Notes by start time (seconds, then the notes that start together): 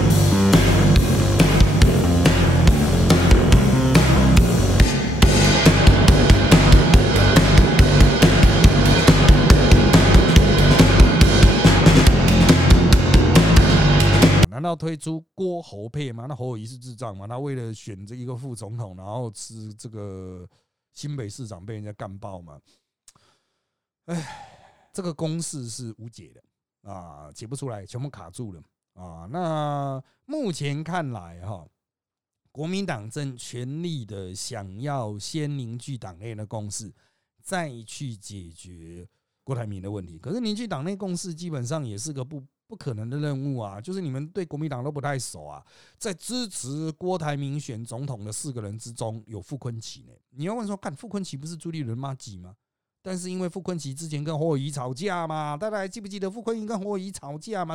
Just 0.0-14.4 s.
0.10 G1, open hi-hat
0.32 G2
0.53 G1, snare, open hi-hat
0.65 snare
0.74 G1
0.96 kick, open hi-hat
1.17 G1
1.39 G1, snare, open hi-hat
1.60 G1, kick
1.81 F1, kick, open hi-hat
2.03 F2
2.25 F1, snare, open hi-hat
2.46 F1
2.67 D2, kick, open hi-hat
2.87 F1
3.09 F1, snare, open hi-hat
3.31 F1, kick
3.52 C2, kick, open hi-hat
3.73 C3
3.94 C2, snare, open hi-hat
4.16 C2
4.37 A#1, kick, open hi-hat
4.57 F#1
4.80 kick, crash
5.22 G1, kick, crash
5.44 crash
5.65 G1, snare, crash
5.87 G1, kick, crash
6.08 G1, kick, crash
6.30 G1, kick, crash
6.51 G1, snare, crash
6.72 kick, crash
6.93 G1, kick, crash
7.14 G1, crash
7.35 G1, snare, crash
7.58 kick, crash
7.79 G1, kick, crash
8.01 kick, crash
8.22 G1, snare, crash
8.43 G1, kick, crash
8.64 G1, kick, crash
8.85 crash
8.97 snare
9.07 G1, snare, crash
9.28 G1, kick, crash
9.50 G1, kick, crash
9.72 G1, kick, crash
9.93 G1, snare, crash
10.14 kick, crash
10.27 snare
10.36 G1, kick, crash
10.57 G1, crash
10.70 snare
10.79 G1, snare, crash
10.99 kick, crash
11.21 G1, kick, crash
11.43 kick, crash
11.64 G1, snare
11.86 G1, snare
11.97 snare
12.07 F1, kick, ride
12.27 F1, ride
12.39 snare
12.49 F1, snare, ride
12.70 F1, kick, ride
12.93 F1, kick, ride
13.14 kick, ride
13.35 A1, snare, ride
13.56 G1, kick, crash
13.69 snare
13.79 G1
14.00 G1, ride
14.12 snare
14.21 G1, snare, ride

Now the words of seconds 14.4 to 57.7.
难道推出郭侯配吗？那侯友谊是智障吗？他为了选这一个副总统，然后吃这个新北市长被人家干爆吗？哎。这个公式是无解的啊，解不出来，全部卡住了啊。那目前看来哈，国民党正全力的想要先凝聚党内的共识，再去解决郭台铭的问题。可是凝聚党内共识基本上也是个不不可能的任务啊。就是你们对国民党都不太熟啊，在支持郭台铭选总统的四个人之中，有傅昆奇呢。你要问说，看傅昆奇不是朱立伦妈几吗？但是因为傅昆萁之前跟侯友谊吵架嘛，大家还记不记得傅昆萁跟侯友谊吵架嘛？